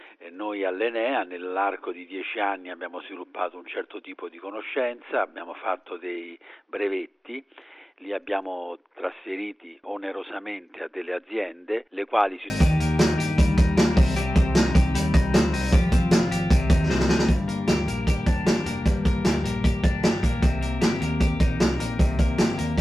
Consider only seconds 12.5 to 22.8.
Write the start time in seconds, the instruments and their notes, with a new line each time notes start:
Already playing: clean electric guitar G#3 C4 D#4 A#4
12.60 fingered electric bass D#2, clean electric guitar D#3 G4, kick, closed hi-hat
12.80 fingered electric bass D#2, clean electric guitar A#3, closed hi-hat
12.99 clean electric guitar D#4, snare, closed hi-hat
13.18 fingered electric bass G2, clean electric guitar G4, closed hi-hat
13.38 fingered electric bass D2, clean electric guitar G3, kick, closed hi-hat
13.58 fingered electric bass D#2, clean electric guitar D#4, kick, closed hi-hat
13.77 clean electric guitar A#3, snare, closed hi-hat
13.96 fingered electric bass C2, clean electric guitar C3, kick, open hi-hat
14.16 clean electric guitar C3 G4, closed hi-hat
14.36 fingered electric bass C2, clean electric guitar C4, kick, closed hi-hat
14.55 clean electric guitar D#4, snare, closed hi-hat
14.75 fingered electric bass C2, clean electric guitar G4, kick, closed hi-hat
14.94 fingered electric bass D#2, clean electric guitar G3, closed hi-hat
15.14 fingered electric bass C2, clean electric guitar D#4, kick, closed hi-hat
15.34 fingered electric bass D2, clean electric guitar C4, snare, closed hi-hat
15.53 fingered electric bass C2, clean electric guitar D#4, open hi-hat
15.72 fingered electric bass F1, clean electric guitar F3 G4, kick, closed hi-hat
15.92 fingered electric bass F1, clean electric guitar C4, kick, closed hi-hat
16.11 clean electric guitar F4, snare, closed hi-hat
16.30 fingered electric bass G#1, clean electric guitar G4, closed hi-hat
16.50 fingered electric bass C2, clean electric guitar C3, kick, closed hi-hat
16.70 fingered electric bass D#2, clean electric guitar D#4, kick, closed hi-hat
16.89 fingered electric bass C2, clean electric guitar C4, snare
17.00 snare
17.09 fingered electric bass D2, clean electric guitar D#4, snare
17.19 snare
17.28 fingered electric bass G1, clean electric guitar G2, kick, closed hi-hat
17.48 clean electric guitar A#3, closed hi-hat
17.67 fingered electric bass D2, clean electric guitar G4, snare, closed hi-hat
17.87 fingered electric bass A#1, clean electric guitar A#3, closed hi-hat
18.07 clean electric guitar G4, kick, closed hi-hat
18.26 fingered electric bass F1, clean electric guitar D4, kick, closed hi-hat
18.46 fingered electric bass G1, clean electric guitar G4, snare, closed hi-hat
18.65 fingered electric bass F1, clean electric guitar A#3, closed hi-hat
18.86 fingered electric bass G1, clean electric guitar G2, kick, closed hi-hat
19.05 clean electric guitar A#3, kick, closed hi-hat
19.24 fingered electric bass D2, clean electric guitar G4, snare, closed hi-hat
19.44 fingered electric bass A#1, clean electric guitar A#3, closed hi-hat
19.64 clean electric guitar G4, kick, closed hi-hat
19.84 fingered electric bass F1, clean electric guitar D4, kick, closed hi-hat
20.03 fingered electric bass G1, clean electric guitar G4, snare, closed hi-hat
20.23 fingered electric bass A#1, clean electric guitar A#3, kick, closed hi-hat
20.42 fingered electric bass C2, clean electric guitar C3, kick, closed hi-hat
20.61 clean electric guitar A#3, closed hi-hat
20.81 fingered electric bass G1, clean electric guitar G4, snare, closed hi-hat
21.01 fingered electric bass D#2, clean electric guitar A#3, closed hi-hat
21.20 clean electric guitar G4, kick, closed hi-hat
21.40 fingered electric bass A#1, clean electric guitar D#4, kick, closed hi-hat
21.60 fingered electric bass C2, clean electric guitar G4, snare, closed hi-hat
21.80 fingered electric bass A#1, clean electric guitar A#3, closed hi-hat
21.99 fingered electric bass C2, clean electric guitar C3, kick, closed hi-hat
22.19 clean electric guitar A#3, kick, closed hi-hat
22.38 fingered electric bass G1, clean electric guitar G4, snare, closed hi-hat
22.58 fingered electric bass D#2, clean electric guitar A#3, closed hi-hat